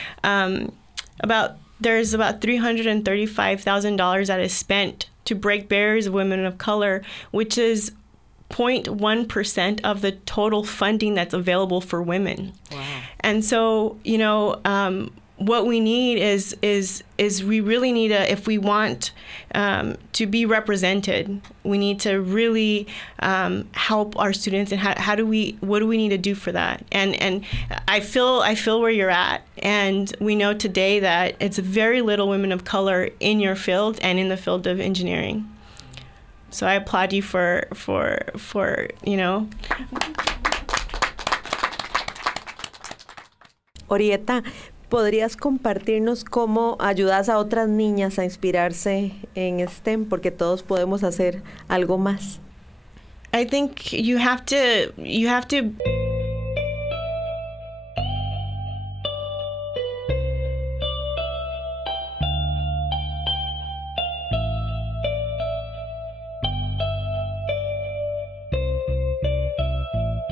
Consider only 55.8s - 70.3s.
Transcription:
55.85 A1 C5
56.57 D5
56.91 E5
57.97 G1 G5
59.05 D5
59.76 B4
60.09 C2 C5
60.82 D5
61.18 E5
61.87 G5
62.21 D2 F5
62.92 G5
63.27 G5
63.98 F5
64.31 A1 E5
65.04 D5
65.40 E5
66.43 G1 G5
66.80 E5
67.49 D5
68.52 C2 C5
68.88 C2
69.22 C2 D5
69.58 C2 E5
69.94 A1

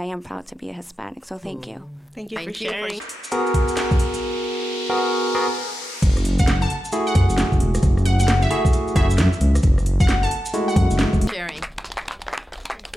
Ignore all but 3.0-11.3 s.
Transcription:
Already playing: riser
3.01 cabasa
3.09 open hi-hat
3.24 cabasa
3.32 B3 F#4 G#4 A#4, closed hi-hat, cabasa
3.47 cabasa
3.54 kick, open hi-hat
3.68 cabasa
3.77 snare, open hi-hat, cabasa
3.91 kick, cabasa
3.99 open hi-hat
4.14 closed hi-hat, cabasa
4.90 B3 F#4 G#4 A#4
5.35 B3 F#4 G#4 A#4
6.02 F#1, kick, closed hi-hat, crash, cabasa
6.16 cross-stick, cabasa
6.25 open hi-hat
6.39 F#5, kick, closed hi-hat, cabasa
6.48 snare, closed hi-hat, cabasa
6.62 A5, cabasa
6.70 open hi-hat
6.85 cabasa
6.92 A3 E4 F#4 G#4, closed hi-hat, cabasa
7.07 F#5, cabasa
7.15 F#2 F#5, kick, cross-stick, open hi-hat
7.30 F#1, cabasa
7.38 snare, open hi-hat, cabasa
7.52 F#1, kick, cabasa
7.60 E1, open hi-hat
7.75 cross-stick, closed hi-hat, cabasa
7.83 F#1, kick, closed hi-hat, cabasa
7.97 cross-stick, cabasa
8.05 F#5, open hi-hat
8.20 F#5, closed hi-hat, cabasa
8.28 snare, closed hi-hat, cabasa
8.42 E5, cabasa
8.50 A3 E4 F#4 G#4 E5, open hi-hat
8.65 kick, cabasa
8.73 closed hi-hat, cabasa
8.88 cabasa
8.96 F#1 A3 E4 F#4 G#4 E5, kick, cross-stick, open hi-hat
9.10 cabasa
9.18 F#2, snare, open hi-hat, cabasa
9.33 cabasa
9.41 C#2, open hi-hat
9.55 cross-stick, closed hi-hat, cabasa
9.63 F#1, kick, closed hi-hat, cabasa
9.78 cross-stick, cabasa
9.86 open hi-hat
10.00 F#5, kick, closed hi-hat, cabasa
10.09 snare, closed hi-hat, cabasa
10.23 A5, cabasa
10.31 open hi-hat
10.46 cabasa
10.54 G#3 A3 E4 F#4, closed hi-hat, cabasa
10.68 F#5, cabasa
10.76 F#2 F#5, kick, cross-stick, open hi-hat
10.91 F#1, cabasa
10.99 snare, open hi-hat, cabasa
11.13 F#1, kick, cabasa
11.21 E1, open hi-hat

